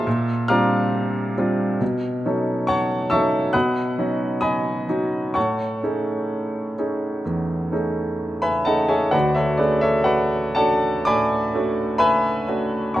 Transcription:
Already playing: E5 A5 C6 E6
0.07 A#2
0.48 G3 C4 D4 F4 F5 A#5 D6 F6
1.38 G3 C4 D4 F4
1.81 B2
2.25 F#3 C#4 D#4 A4
2.67 C#5 F#5 A5 C#6
3.10 F#3 C#4 D#4 A4 E5 A5 C#6 E6
3.53 B2 F#5 B5 D#6 F#6
3.98 F#3 C#4 D#4 F#4
4.41 D#5 G#5 B5 D#6
4.88 F#3 C#4 D#4 F#4
5.34 A2 C#5 F#5 A5 C#6
5.83 A3 C#4 D#4 G#4
6.78 A3 C#4 D#4 G#4
7.25 E2
7.72 A3 C#4 D#4 G#4
8.42 B4 E5 G#5 B5
8.65 A3 C#4 D#4 G#4 A4 D#5 F#5 A5
8.88 G#4 C#5 E5 G#5
9.11 D2 F#4 B4 D5 F#5
9.35 A4 C#5 E5
9.57 A3 C#4 D4 F#4 G#4 B4 D5
9.81 A4 C#5 E5
10.04 F#4 B4 D5 F#5
10.55 A3 C#4 D4 F#4 A4 D5 F#5 A5
11.05 A2 D5 G#5 B5 D6
11.54 A3 C#4 D4 F#4
11.98 B4 E5 G#5 B5
12.47 A3 C#4 D4 F#4
12.94 C#2 C#5 F#5 A#5 C#6

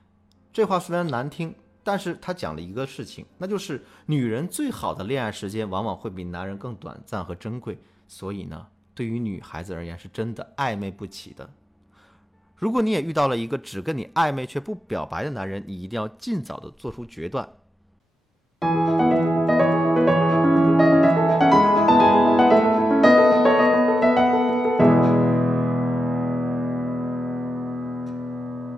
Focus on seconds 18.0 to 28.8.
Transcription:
18.62 E3 G#5
18.74 G#4
18.87 E4
18.99 B3 F#5
19.11 E3 E5
19.25 G#4
19.36 E4
19.48 B3 D#5
19.59 E3 C#5
19.72 G#4
19.84 E4
19.96 B3 B4
20.07 E3 C#5
20.20 G#4
20.32 E4
20.44 C#4
20.56 E3
20.68 G#4
20.79 E4 D#5
20.92 C#4
21.03 E3 E5
21.17 A4
21.28 E4
21.41 C#4 F#5
21.52 G#3 B5
21.64 G#4
21.76 E4
21.88 B3 A5
22.00 G#3 G#5
22.13 G#4
22.26 E4
22.39 B3 F#5
22.50 A3 E5
22.64 A4
22.78 E4
22.91 C#4
23.03 B3 D#5
23.18 A4
23.32 B3
23.45 A4 C#5
23.59 B3 D#5
23.73 B3
23.88 A4
24.02 B3 E5
24.17 B3 F#5
24.33 A4
24.49 B3
24.65 A4
24.79 E2 B2 G#3 B3 E4 G#4 E5

